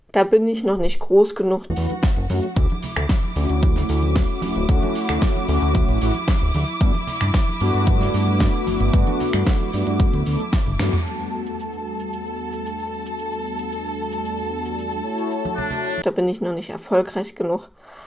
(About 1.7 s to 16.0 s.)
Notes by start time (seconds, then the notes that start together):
Already playing: F#4 F#5
1.76 E2 A3 C#4 E4 B4, open hi-hat, cabasa
1.90 closed hi-hat, high conga, cabasa
2.03 kick, snare, closed hi-hat, cabasa
2.17 F#1, closed hi-hat, cabasa
2.29 F#2 A3 C#4 E4 F#4, open hi-hat, high conga, cabasa
2.43 closed hi-hat, cabasa
2.56 D2 A3 C#4 E4 F#4 D6, kick, closed hi-hat, cabasa
2.70 closed hi-hat, high conga, cabasa
2.83 open hi-hat, low conga, cabasa
2.96 D2, finger snap, closed hi-hat, low conga, cabasa
3.09 kick, snare, closed hi-hat, cabasa
3.23 closed hi-hat, high conga, cabasa
3.36 D2 A3 C#4 E4 F#4, open hi-hat, cabasa
3.49 D2, closed hi-hat, cabasa
3.62 kick, closed hi-hat, high conga, cabasa
3.76 snare, closed hi-hat, low conga, cabasa
3.89 D2, open hi-hat, cabasa
4.03 closed hi-hat, high conga, cabasa
4.16 kick, snare, closed hi-hat, cabasa
4.29 closed hi-hat, cabasa
4.42 D1, open hi-hat, high conga, cabasa
4.55 D1, closed hi-hat, cabasa
4.68 D2 A3 C#4 E4 F#4, kick, closed hi-hat, cabasa
4.82 closed hi-hat, high conga, cabasa
4.95 open hi-hat, cabasa
5.09 D2, finger snap, closed hi-hat, low conga, cabasa
5.22 kick, snare, closed hi-hat, cabasa
5.35 closed hi-hat, high conga, cabasa
5.48 D2 A3 C#4 E4 F#4, open hi-hat, cabasa
5.62 D2, closed hi-hat, cabasa
5.75 kick, closed hi-hat, high conga, cabasa
5.89 A1, closed hi-hat, cabasa
6.01 A1 A3 C#4 E4 F#4, open hi-hat, cabasa
6.14 closed hi-hat, high conga, cabasa
6.28 kick, snare, closed hi-hat, cabasa
6.41 D1, closed hi-hat, cabasa
6.54 D2, open hi-hat, high conga, cabasa
6.68 closed hi-hat, cabasa
6.81 G2 A3 B3 D4 F#4, kick, closed hi-hat, cabasa
6.94 closed hi-hat, high conga, cabasa
7.07 open hi-hat, low conga, cabasa
7.21 G2, finger snap, closed hi-hat, low conga, cabasa
7.34 kick, snare, closed hi-hat, cabasa
7.47 closed hi-hat, high conga, cabasa
7.60 G2 A3 B3 D4 F#4, open hi-hat, cabasa
7.74 G2, closed hi-hat, cabasa
7.87 kick, closed hi-hat, high conga, cabasa
8.01 snare, closed hi-hat, low conga, cabasa
8.14 G2, open hi-hat, cabasa
8.27 closed hi-hat, high conga, cabasa
8.40 kick, snare, closed hi-hat, cabasa
8.53 closed hi-hat, cabasa
8.66 G1, open hi-hat, high conga, cabasa
8.80 G1, closed hi-hat, cabasa
8.92 G2 A3 B3 D4 F#4, kick, closed hi-hat, cabasa
9.07 closed hi-hat, high conga, cabasa
9.20 open hi-hat, low conga, cabasa
9.33 G2, finger snap, closed hi-hat, low conga, cabasa
9.47 kick, snare, closed hi-hat, cabasa
9.60 closed hi-hat, high conga, cabasa
9.73 G2 A3 B3 D4 F#4, open hi-hat, cabasa
9.87 G2, closed hi-hat, cabasa
9.99 kick, closed hi-hat, high conga, cabasa
10.13 D2, closed hi-hat, cabasa
10.26 D2 A3 B3 D4 A4, open hi-hat, cabasa
10.39 closed hi-hat, high conga, cabasa
10.53 kick, snare, closed hi-hat, cabasa
10.67 G1, closed hi-hat, high tom, cabasa
10.79 G2 A3 B3 D4 F#4, finger snap, snare, open hi-hat, high conga, cabasa
10.93 closed hi-hat, mid tom, cabasa
11.05 E2 G3 A3 B3 D4 F#4 A4 A5, cabasa
11.20 cabasa
11.46 cabasa
11.60 cabasa
11.73 cabasa
12.00 cabasa
12.13 cabasa
12.26 cabasa
12.53 cabasa
12.66 cabasa
12.79 cabasa
13.06 cabasa
13.19 cabasa
13.32 cabasa
13.59 cabasa
13.72 cabasa
13.86 cabasa
14.12 cabasa
14.25 cabasa
14.39 cabasa
14.65 cabasa
14.78 cabasa
14.92 cabasa
15.03 A3 E4 F#4 C#5
15.18 cabasa
15.31 cabasa
15.45 high conga, cabasa
15.57 D4, low conga
15.71 low conga, cabasa
15.83 cabasa
15.97 high conga, cabasa